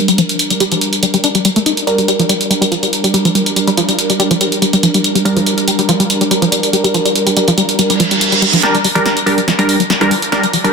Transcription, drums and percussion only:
0.08 closed hi-hat
0.18 closed hi-hat
0.29 closed hi-hat
0.39 closed hi-hat
0.50 closed hi-hat
0.60 closed hi-hat
0.72 closed hi-hat
0.81 closed hi-hat
0.93 closed hi-hat
1.03 closed hi-hat
1.14 closed hi-hat
1.24 closed hi-hat
1.35 closed hi-hat
1.45 closed hi-hat
1.56 closed hi-hat
1.66 closed hi-hat
1.77 closed hi-hat
1.87 closed hi-hat
1.98 closed hi-hat
2.08 closed hi-hat
2.20 closed hi-hat
2.29 closed hi-hat
2.41 closed hi-hat
2.51 closed hi-hat
2.62 closed hi-hat
2.72 closed hi-hat
2.83 closed hi-hat
2.93 closed hi-hat
3.04 closed hi-hat
3.14 closed hi-hat
3.25 closed hi-hat
3.35 closed hi-hat
3.46 closed hi-hat
3.56 closed hi-hat
3.67 closed hi-hat
3.77 closed hi-hat
3.89 closed hi-hat
3.99 closed hi-hat
4.10 closed hi-hat
4.20 closed hi-hat
4.31 closed hi-hat
4.41 closed hi-hat
4.52 closed hi-hat
4.62 closed hi-hat
4.73 closed hi-hat
4.83 closed hi-hat
4.94 closed hi-hat
5.04 closed hi-hat
5.15 closed hi-hat
5.25 closed hi-hat
5.37 closed hi-hat
5.46 closed hi-hat
5.58 closed hi-hat
5.68 closed hi-hat
5.79 closed hi-hat
5.89 closed hi-hat
6.00 closed hi-hat
6.10 closed hi-hat
6.21 closed hi-hat
6.31 closed hi-hat
6.42 closed hi-hat
6.52 closed hi-hat
6.63 closed hi-hat
6.73 closed hi-hat
6.84 closed hi-hat
6.94 closed hi-hat
7.06 closed hi-hat
7.16 closed hi-hat
7.27 closed hi-hat
7.37 closed hi-hat
7.48 closed hi-hat
7.58 closed hi-hat
7.69 closed hi-hat
7.79 closed hi-hat
7.90 closed hi-hat
8.00 closed hi-hat
8.11 closed hi-hat
8.21 closed hi-hat
8.32 closed hi-hat
8.42 closed hi-hat
8.53 closed hi-hat
8.63 snare, closed hi-hat
8.75 closed hi-hat
8.84 open hi-hat
8.96 closed hi-hat
9.06 snare, closed hi-hat
9.17 closed hi-hat
9.27 open hi-hat
9.38 closed hi-hat
9.48 snare, closed hi-hat
9.59 closed hi-hat
9.69 open hi-hat
9.80 closed hi-hat
9.90 snare, closed hi-hat
10.01 cross-stick, closed hi-hat
10.11 open hi-hat
10.22 closed hi-hat
10.32 snare, closed hi-hat
10.43 closed hi-hat
10.53 open hi-hat
10.65 closed hi-hat

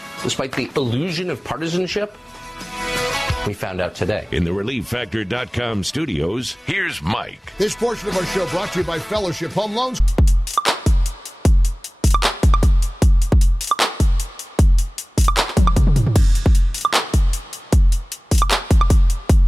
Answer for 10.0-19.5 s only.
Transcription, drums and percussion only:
10.08 closed hi-hat
10.18 kick
10.27 closed hi-hat
10.47 closed hi-hat, open hi-hat
10.54 closed hi-hat
10.58 high woodblock
10.67 clap, closed hi-hat
10.86 kick, closed hi-hat
11.06 closed hi-hat
11.25 closed hi-hat
11.45 kick, closed hi-hat
11.65 closed hi-hat
11.84 closed hi-hat
12.04 kick, closed hi-hat, open hi-hat
12.10 closed hi-hat, high woodblock
12.24 clap, closed hi-hat
12.43 kick, closed hi-hat
12.54 high woodblock
12.63 kick, closed hi-hat
12.82 closed hi-hat
13.02 kick, closed hi-hat
13.22 closed hi-hat
13.32 kick
13.41 closed hi-hat
13.61 closed hi-hat, open hi-hat
13.67 closed hi-hat, high woodblock
13.80 clap, closed hi-hat
14.00 kick, closed hi-hat
14.20 closed hi-hat
14.39 closed hi-hat
14.59 kick, closed hi-hat
14.78 closed hi-hat
14.98 closed hi-hat
15.18 kick, closed hi-hat, open hi-hat
15.24 closed hi-hat, high woodblock
15.37 clap, closed hi-hat
15.48 clap
15.57 kick, closed hi-hat, high tom
15.67 high woodblock
15.76 kick, closed hi-hat, mid tom
15.87 mid tom
15.96 closed hi-hat, mid tom
16.07 mid tom
16.16 kick, closed hi-hat, crash
16.35 closed hi-hat
16.46 kick
16.55 closed hi-hat
16.74 closed hi-hat, open hi-hat
16.81 closed hi-hat
16.85 high woodblock
16.94 clap, closed hi-hat
17.14 kick, closed hi-hat
17.33 closed hi-hat
17.53 closed hi-hat
17.72 kick, closed hi-hat
17.92 closed hi-hat
18.12 closed hi-hat
18.31 kick, closed hi-hat, open hi-hat
18.38 closed hi-hat, high woodblock
18.51 clap, closed hi-hat
18.71 kick, closed hi-hat
18.81 high woodblock
18.90 kick, closed hi-hat
19.10 closed hi-hat
19.29 kick, closed hi-hat

